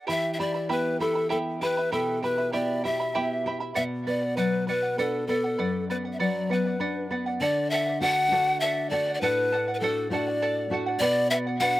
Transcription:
0.07 nylon-string guitar E3, charango E4 G4 E5 G5 B5, pan flute E5
0.34 pan flute E5
0.39 charango E4 E5 G5 B5, nylon-string guitar G4, pan flute D5
0.54 charango E4 E5 B5
0.69 nylon-string guitar B3, charango E4 G4 E5 G5 B5, pan flute B4
1.00 charango E4 E5 G5 B5, nylon-string guitar G4, pan flute A4
1.15 charango E4 E5 B5
1.29 nylon-string guitar B3, charango E4 G4 E5 G5 B5, pan flute A4
1.61 charango E4 E5 G5 B5, nylon-string guitar G4, pan flute B4
1.77 charango E4 E5 B5
1.92 nylon-string guitar B2, charango E4 G4 E5 G5 B5, pan flute A4
2.23 charango E4 E5 G5 B5, nylon-string guitar G4, pan flute B4
2.38 charango E4 E5 B5
2.53 nylon-string guitar B3, charango E4 G4 E5 G5 B5, pan flute D5
2.84 charango E4 E5 G5 B5, nylon-string guitar G4, pan flute E5
3.00 charango E4 E5 B5
3.15 nylon-string guitar B3, charango E4 G4 E5 G5 B5
3.46 charango E4 E5 G5 B5, nylon-string guitar G4
3.60 charango E4 E5 B5
3.74 nylon-string guitar B2, charango B4 D5 F#5, pan flute E5
4.07 nylon-string guitar B3, charango B4 D5 F#5, pan flute D5
4.22 charango D5 F#5
4.37 nylon-string guitar F#3, charango B4 D5 F#5, pan flute B4
4.67 nylon-string guitar B3, charango B4 D5 F#5, pan flute B4
4.83 charango D5 F#5
4.98 nylon-string guitar D4, pan flute A4, charango B4 D5 F#5
5.27 nylon-string guitar B3, pan flute A4, charango B4 D5 F#5
5.44 charango D5 F#5
5.59 nylon-string guitar F#2, charango B4 D5 F#5
5.90 nylon-string guitar B3, charango B4 D5 F#5, pan flute B4
6.05 charango D5 F#5
6.13 pan flute E5
6.19 nylon-string guitar F#3, charango B4 D5 F#5, pan flute D5
6.49 nylon-string guitar B3, charango B4 D5 F#5, pan flute B4
6.65 charango D5 F#5
6.80 nylon-string guitar D4, charango B4 D5 F#5
7.10 nylon-string guitar B3, charango B4 D5 F#5
7.26 charango D5 F#5
7.40 nylon-string guitar D3, charango A4 D5 F#5, pan flute D5
7.70 charango A4 D5 F#5, pan flute E5
7.87 charango D5 F#5
8.00 nylon-string guitar A3 D4 F#4, charango A4 D5 F#5, pan flute F#5
8.31 nylon-string guitar A3 D4 F#4, charango A4 D5 F#5
8.48 charango D5 F#5
8.60 charango A4 D5 F#5, pan flute E5
8.90 nylon-string guitar A3 D4 F#4, charango A4 D5 F#5, pan flute D5
9.07 charango D5 F#5
9.14 pan flute D5
9.21 nylon-string guitar A2, charango A4 D5 F#5, pan flute B4
9.52 charango A4 D5 F#5
9.68 charango D5 F#5
9.74 pan flute B4
9.80 nylon-string guitar A3 D4 F#4, pan flute A4, charango A4 D5 F#5
10.10 nylon-string guitar A3 D4 F#4, charango A4 D5 F#5, pan flute D5
10.28 charango D5 F#5
10.42 charango A4 D5 F#5
10.70 nylon-string guitar A3 D4 F#4, charango A4 D5 F#5
10.86 charango D5 F#5
11.00 nylon-string guitar B2, charango B4 D5 F#5, pan flute D5
11.30 charango B4 D5 F#5, pan flute E5
11.47 charango D5 F#5
11.60 nylon-string guitar B3 D4 F#4, charango B4 D5 F#5, pan flute F#5

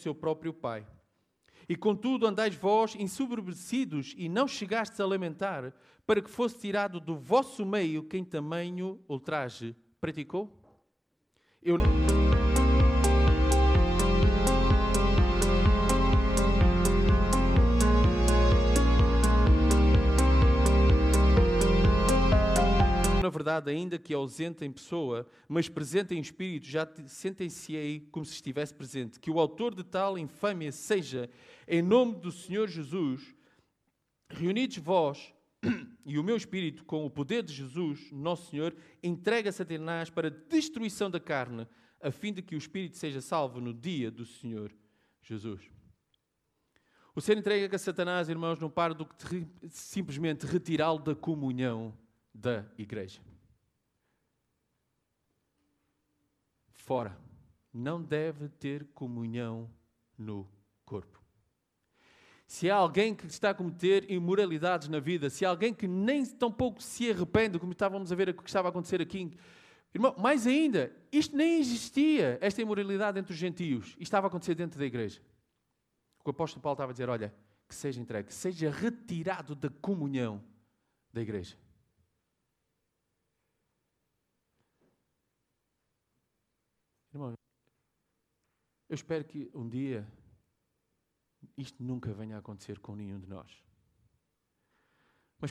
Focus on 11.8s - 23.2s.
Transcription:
Already playing: string section A#3
11.84 analog synth bass C2, grand piano D#3, string section D#3 G4 C5, kick
12.08 grand piano G3, closed hi-hat
12.32 grand piano A#3, kick
12.56 grand piano C4, closed hi-hat
12.80 grand piano A#3, kick
13.04 grand piano G4, closed hi-hat
13.27 grand piano D#3, kick
13.51 grand piano G4, closed hi-hat
13.75 analog synth bass F1, grand piano F3, string section F3, kick
13.99 grand piano G3, closed hi-hat
14.23 grand piano G#3, kick
14.47 grand piano C4, closed hi-hat
14.70 grand piano G#3, kick
14.94 grand piano G3, closed hi-hat
15.18 grand piano F3, kick
15.42 grand piano G3, closed hi-hat
15.65 grand piano G#3, kick
15.89 grand piano C4, closed hi-hat
16.13 grand piano G#3, kick
16.37 grand piano G3, closed hi-hat
16.61 grand piano F3, kick
16.85 grand piano G3, closed hi-hat
17.09 grand piano G#3, kick
17.33 grand piano C4, closed hi-hat
17.55 analog synth bass A#1, string section A#3 G#4 C#5, grand piano A#3, kick
17.81 grand piano G#3, closed hi-hat
18.04 grand piano F3, kick
18.28 grand piano G#3, closed hi-hat
18.52 grand piano A#3, kick
18.76 grand piano C#4, closed hi-hat
18.99 grand piano A#3, kick
19.23 grand piano G#3, closed hi-hat
19.46 analog synth bass C2, string section D#3 G4 C5, grand piano D#3, kick
19.70 grand piano G3, closed hi-hat
19.94 grand piano A#3, kick
20.18 grand piano C4, closed hi-hat
20.42 grand piano A#3, kick
20.65 grand piano G3, closed hi-hat
20.90 grand piano D#3, kick
21.14 grand piano G3, closed hi-hat
21.37 analog synth bass F1, grand piano F3, string section F3, felt piano A#4, kick
21.61 grand piano G3, closed hi-hat
21.84 grand piano G#3, kick
22.08 grand piano C4, felt piano C5, closed hi-hat
22.32 grand piano G#3, felt piano D#5, kick
22.56 grand piano G3, felt piano F5, closed hi-hat
22.80 grand piano F3, felt piano G5, kick
23.04 grand piano G3, closed hi-hat

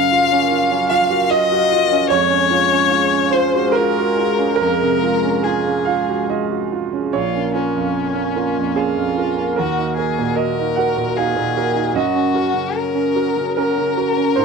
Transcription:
Already playing: grand piano F#2 C#3 F5, analog synth pad F#3 A#4 F5, violin F5
0.12 grand piano F4
0.32 grand piano C#4
0.52 grand piano F4
0.71 grand piano C#4
0.89 grand piano F4 F5, violin F5
1.10 grand piano F#4
1.30 grand piano F4 D#5, violin D#5
1.52 grand piano F#4
1.72 grand piano F4
1.91 grand piano C#4
2.09 grand piano F2 C#5, analog synth pad G#3 G#4 F5, violin C#5
2.30 grand piano C#4
2.51 grand piano F4
2.72 grand piano C#4
2.91 grand piano F4
3.13 grand piano C#4
3.31 grand piano F4 C5, violin C5
3.56 grand piano F#4
3.72 grand piano A#4, violin A#4
3.77 grand piano F4
3.98 grand piano F#4
4.19 grand piano F4
4.39 grand piano C#4
4.56 grand piano A#4
4.60 grand piano F2, violin A#4
4.82 grand piano C3
5.03 grand piano F4
5.24 grand piano C#4
5.42 grand piano F4 G#4, violin G#4
5.66 grand piano C#4
5.85 grand piano F4 F5
6.09 grand piano F#4
6.30 grand piano F4 D#5
6.51 grand piano F#4
6.72 grand piano F4
6.93 grand piano C#4
7.13 grand piano A#1 C#5, analog synth pad A#3 A#4 F5, violin F4
7.35 grand piano C#4
7.55 violin C#4, grand piano F4 A#4
7.75 grand piano F2
8.15 grand piano C#4
8.36 grand piano F4 A#4
8.56 grand piano F2
8.76 grand piano C#4 G#4, violin F4
8.96 grand piano F2
9.17 grand piano F4 A#4
9.37 grand piano C#4
9.56 grand piano D#2 A#4, analog synth pad F#4, violin F#4
9.79 grand piano D#4
9.97 grand piano F#4 A#4, violin G#4
10.19 grand piano A#2
10.36 violin A#4, grand piano D#5
10.60 grand piano D#4
10.76 grand piano F#4 A#4 F#5
10.97 grand piano A#2
11.16 grand piano D#4 F5, violin G#4
11.36 grand piano A#2
11.57 grand piano F#4 A#4
11.75 grand piano D#4
11.94 grand piano F#2 D#5, analog synth pad C#4 A#4, violin F#4
12.15 grand piano C#4
12.34 grand piano F#4 A#4
12.54 grand piano C#3
12.77 violin A#4
12.95 grand piano C#4
13.16 grand piano F#4 A#4
13.37 grand piano C#3
13.56 grand piano C#4 A#4, violin A#4
13.78 grand piano C#3
13.97 grand piano F#4 A#4
14.17 grand piano C#4
14.36 grand piano G#2 C5, analog synth pad C4 F4 F5

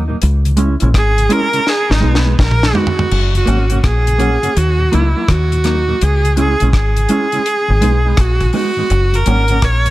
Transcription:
Already playing: fingered electric bass D#2
0.08 tonewheel organ D#2 A#2, clean electric guitar F#3 A#3 D#4
0.22 fingered electric bass C#2, closed hi-hat
0.45 tonewheel organ C#3, closed hi-hat
0.57 clean electric guitar G#3 C#4 E4, tonewheel organ G#3 C#4 E4, closed hi-hat
0.80 fingered electric bass A#1, tonewheel organ C#3, clean electric guitar G#3 C#4 E4, closed hi-hat
0.94 fingered electric bass G#1, viola G#4, kick, cross-stick, closed hi-hat
1.18 tonewheel organ C#3, closed hi-hat
1.29 clean electric guitar G#3 C#4 E4, tonewheel organ G#3 C#4 E4, viola A#4, closed hi-hat
1.52 tonewheel organ C#3, clean electric guitar G#3 C#4 E4, closed hi-hat
1.67 viola G#4, snare
1.90 fingered electric bass G#1, tonewheel organ G#2 D#3, viola D#4, snare
2.00 fingered electric bass B1, clean electric guitar G#3 B3 D#4, tonewheel organ G#3 B3 D#4
2.15 viola B3, snare
2.25 clean electric guitar G#3 B3 D#4
2.39 fingered electric bass A#1, viola A#4, kick, snare
2.51 mid tom
2.63 tonewheel organ G#2 D#3, snare
2.74 clean electric guitar G#3 B3 D#4, tonewheel organ G#3 B3 D#4, viola F#4, floor tom
2.87 floor tom
2.97 tonewheel organ G#2 D#3, clean electric guitar G#3 B3 D#4, floor tom
3.11 fingered electric bass F#1, crash
3.35 tonewheel organ F#2 C#3, viola F#4, closed hi-hat
3.46 fingered electric bass G#1, tonewheel organ F#3 A#3 C#4, clean electric guitar A#3 C#4 F#4, closed hi-hat
3.70 tonewheel organ F#2 C#3, clean electric guitar A#3 C#4 F#4, closed hi-hat
3.84 fingered electric bass A#1, viola G#4, kick, cross-stick, closed hi-hat
4.07 tonewheel organ F#2 C#3, closed hi-hat
4.19 tonewheel organ F#3 A#3 C#4, clean electric guitar A#3 C#4 F#4, closed hi-hat
4.43 tonewheel organ F#2 C#3, clean electric guitar A#3 C#4 F#4, closed hi-hat
4.57 fingered electric bass D#2, viola F#4, closed hi-hat
4.79 tonewheel organ D#2 A#2
4.92 fingered electric bass C#2, tonewheel organ F#3 A#3 D#4, clean electric guitar F#3 A#3 D#4, viola E4, closed hi-hat
5.16 clean electric guitar F#3 A#3 D#4
5.28 fingered electric bass D#2, viola F#4, kick, cross-stick, closed hi-hat
5.52 tonewheel organ D#2 A#2, closed hi-hat
5.64 clean electric guitar F#3 A#3 D#4, tonewheel organ F#3 A#3 D#4, cross-stick, closed hi-hat
5.87 tonewheel organ D#2 A#2, clean electric guitar F#3 A#3 D#4
6.01 fingered electric bass C#2, viola G#4, closed hi-hat
6.24 tonewheel organ C#3, closed hi-hat
6.36 tonewheel organ G#3 C#4 E4, clean electric guitar G#3 C#4 E4, viola G#4, closed hi-hat
6.60 fingered electric bass A#1, tonewheel organ C#3, clean electric guitar G#3 C#4 E4, closed hi-hat
6.73 fingered electric bass G#1, viola G#4, kick, cross-stick, closed hi-hat
6.96 tonewheel organ C#3, closed hi-hat
7.09 tonewheel organ G#3 C#4 E4, clean electric guitar G#3 C#4 E4, closed hi-hat
7.32 tonewheel organ C#3, clean electric guitar G#3 C#4 E4, closed hi-hat
7.46 closed hi-hat
7.68 fingered electric bass G#1, tonewheel organ G#2 D#3
7.81 fingered electric bass B1, tonewheel organ G#3 B3 D#4, clean electric guitar G#3 B3 D#4, closed hi-hat
8.05 clean electric guitar G#3 B3 D#4
8.17 fingered electric bass A#1, viola F#4, kick, cross-stick, closed hi-hat
8.40 tonewheel organ G#2 D#3, kick, closed hi-hat
8.53 tonewheel organ G#3 B3 D#4, clean electric guitar G#3 B3 D#4, viola F#4, open hi-hat
8.77 tonewheel organ G#2 D#3, clean electric guitar G#3 B3 D#4
8.90 fingered electric bass F#1, closed hi-hat
9.13 tonewheel organ F#2 C#3, viola A#4, closed hi-hat
9.26 fingered electric bass G#1, tonewheel organ F#3 A#3 C#4, clean electric guitar A#3 C#4 F#4, closed hi-hat
9.48 tonewheel organ F#2 C#3, clean electric guitar A#3 C#4 F#4, closed hi-hat
9.62 fingered electric bass A#1, viola C#5, kick, cross-stick, closed hi-hat
9.86 tonewheel organ F#2 C#3, closed hi-hat

